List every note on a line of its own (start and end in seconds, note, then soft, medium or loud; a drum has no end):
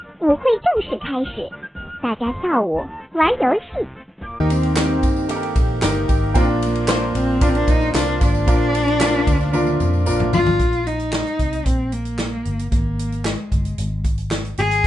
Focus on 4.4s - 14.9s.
4.40 5.03 D#2 loud
4.40 4.75 D#3 medium
4.40 4.99 D#3 medium
4.40 4.77 A#3 medium
4.40 4.53 D#4 medium
4.40 4.76 D#4 medium
4.40 4.77 D#4 medium
4.40 4.76 G4 medium
4.40 4.77 G4 loud
4.40 4.77 A#4 loud
4.40 6.37 C5 medium
4.50 4.77 C4 medium
4.50 ride medium
4.50 tambourine medium
4.63 ride soft
4.76 5.28 D#3 medium
4.76 5.29 A#3 medium
4.76 5.27 C4 medium
4.76 5.26 D#4 medium
4.76 5.29 D#4 medium
4.76 5.26 G4 medium
4.76 5.30 G4 medium
4.76 5.26 A#4 medium
4.76 snare loud
4.76 clap medium
4.76 ride medium
4.76 tambourine medium
5.03 5.52 G2 medium
5.03 kick medium
5.03 ride medium
5.03 tambourine medium
5.16 tambourine soft
5.28 5.81 D#3 medium
5.28 5.82 A#3 medium
5.28 5.79 D#4 medium
5.28 5.83 D#4 medium
5.28 5.79 G4 medium
5.28 5.83 G4 loud
5.28 5.36 A4 medium
5.28 ride medium
5.28 tambourine medium
5.36 5.81 A#4 medium
5.43 ride soft
5.56 5.80 A#1 medium
5.56 kick medium
5.56 ride medium
5.56 tambourine soft
5.82 6.07 G1 loud
5.82 6.09 D#3 medium
5.82 6.09 A#3 medium
5.82 6.32 D#4 loud
5.82 6.09 D#4 medium
5.82 6.32 G4 medium
5.82 6.07 G4 medium
5.82 6.32 A#4 loud
5.82 snare loud
5.82 clap medium
5.82 ride medium
5.82 tambourine medium
6.08 6.34 G#1 medium
6.08 6.35 A#3 medium
6.08 6.36 D#4 medium
6.08 6.35 G4 medium
6.08 kick medium
6.08 ride medium
6.08 tambourine soft
6.34 7.11 A#1 loud
6.34 7.11 A#2 medium
6.34 6.88 A#2 medium
6.34 6.87 F3 loud
6.34 6.89 A#3 loud
6.34 6.41 C4 medium
6.34 6.89 D4 medium
6.34 6.85 F4 medium
6.34 6.91 F4 loud
6.34 6.85 A#4 loud
6.34 kick loud
6.34 ride medium
6.34 tambourine medium
6.41 6.86 D4 loud
6.62 7.18 A#3 loud
6.62 ride medium
6.62 tambourine soft
6.75 ride soft
6.87 7.41 F3 medium
6.87 7.42 A#3 medium
6.87 7.38 D4 medium
6.87 7.41 D4 medium
6.87 7.38 F4 medium
6.87 7.43 F4 medium
6.87 7.38 C5 medium
6.87 snare loud
6.87 clap medium
6.87 ride medium
6.87 tambourine medium
7.15 7.64 A#1 loud
7.15 7.44 C4 loud
7.15 ride medium
7.15 tambourine medium
7.41 7.94 A#2 medium
7.41 7.94 F3 medium
7.41 7.95 A#3 medium
7.41 7.91 D4 medium
7.41 7.95 D4 medium
7.41 7.51 D4 loud
7.41 7.91 F4 medium
7.41 7.96 F4 medium
7.41 7.91 A#4 medium
7.41 kick loud
7.41 ride medium
7.41 tambourine medium
7.49 7.58 C4 medium
7.55 7.72 D4 loud
7.55 ride soft
7.68 7.93 A#1 loud
7.68 7.95 D#4 loud
7.68 kick medium
7.68 ride medium
7.68 tambourine soft
7.81 tambourine soft
7.93 8.19 C2 medium
7.93 8.21 F3 medium
7.93 8.21 A#3 medium
7.93 8.44 D4 medium
7.93 8.20 D4 loud
7.93 8.21 D4 medium
7.93 8.44 F4 medium
7.93 8.19 F4 medium
7.93 8.44 A#4 medium
7.93 snare loud
7.93 clap medium
7.93 ride medium
7.93 tambourine medium
8.20 8.46 G#1 medium
8.20 8.47 A#3 medium
8.20 8.47 D4 medium
8.20 10.03 D4 loud
8.20 8.47 F4 medium
8.20 kick medium
8.20 snare soft
8.20 ride medium
8.20 tambourine soft
8.35 tambourine soft
8.47 9.23 A#1 loud
8.47 9.00 A#2 loud
8.47 9.23 A#2 medium
8.47 8.99 F3 medium
8.47 9.01 A#3 medium
8.47 8.97 D4 medium
8.47 9.01 D4 loud
8.47 8.97 F4 medium
8.47 9.02 F4 loud
8.47 8.97 A#4 medium
8.47 kick loud
8.47 ride medium
8.47 tambourine medium
8.75 ride medium
8.75 tambourine soft
8.88 ride soft
9.00 9.53 F3 medium
9.00 9.54 A#3 medium
9.00 9.50 D4 medium
9.00 9.54 D4 medium
9.00 9.51 F4 medium
9.00 9.55 F4 medium
9.00 9.51 A#4 loud
9.00 snare loud
9.00 clap medium
9.00 ride medium
9.00 tambourine medium
9.27 9.76 D2 medium
9.27 kick medium
9.27 ride medium
9.27 tambourine soft
9.41 tambourine soft
9.53 10.06 A#2 medium
9.53 10.06 F3 medium
9.53 10.07 A#3 medium
9.53 10.03 D4 medium
9.53 10.07 D4 medium
9.53 10.03 F4 medium
9.53 10.09 F4 loud
9.53 10.03 A#4 loud
9.53 high tom medium
9.53 tambourine medium
9.67 high tom medium
9.67 tambourine soft
9.80 10.08 F2 medium
9.80 mid tom medium
9.80 tambourine soft
9.94 tambourine soft
10.06 10.35 A#1 medium
10.06 10.33 F3 medium
10.06 10.33 A#3 medium
10.06 10.56 D4 medium
10.06 10.33 D4 medium
10.06 10.56 F4 medium
10.06 10.31 F4 medium
10.06 10.56 A#4 loud
10.06 tambourine loud
10.20 mid tom medium
10.33 10.58 G#1 medium
10.33 10.61 A#3 soft
10.33 10.60 D4 medium
10.33 10.59 F4 medium
10.33 10.88 F4 loud
10.33 floor tom loud
10.33 tambourine medium
10.46 floor tom loud
10.46 tambourine soft
10.59 11.23 A#1 medium
10.59 kick medium
10.59 closed hi-hat medium
10.73 closed hi-hat soft
10.87 11.68 D#4 loud
10.87 closed hi-hat medium
10.99 closed hi-hat soft
11.13 snare medium
11.13 clap medium
11.26 closed hi-hat soft
11.39 11.64 C2 medium
11.39 kick medium
11.39 closed hi-hat medium
11.53 closed hi-hat soft
11.66 12.42 A#1 medium
11.66 11.95 C4 medium
11.66 kick medium
11.66 closed hi-hat medium
11.92 12.72 A#3 medium
11.92 closed hi-hat medium
12.05 closed hi-hat soft
12.18 snare medium
12.18 clap medium
12.45 12.70 G1 medium
12.45 closed hi-hat medium
12.59 closed hi-hat medium
12.72 13.35 G#1 medium
12.72 13.28 A#3 medium
12.72 kick medium
12.72 closed hi-hat medium
12.99 closed hi-hat medium
13.12 closed hi-hat soft
13.25 14.05 G#3 medium
13.25 snare loud
13.25 clap medium
13.52 13.76 G1 medium
13.52 kick medium
13.52 closed hi-hat medium
13.65 closed hi-hat soft
13.78 14.54 G#1 medium
13.78 closed hi-hat medium
14.04 kick medium
14.04 closed hi-hat medium
14.18 closed hi-hat soft
14.31 snare medium
14.31 clap medium
14.45 closed hi-hat soft
14.57 14.83 G#1 medium
14.57 14.86 G#4 loud
14.57 closed hi-hat medium
14.71 closed hi-hat medium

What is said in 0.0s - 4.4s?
舞会正式开始，大家跳舞玩游戏。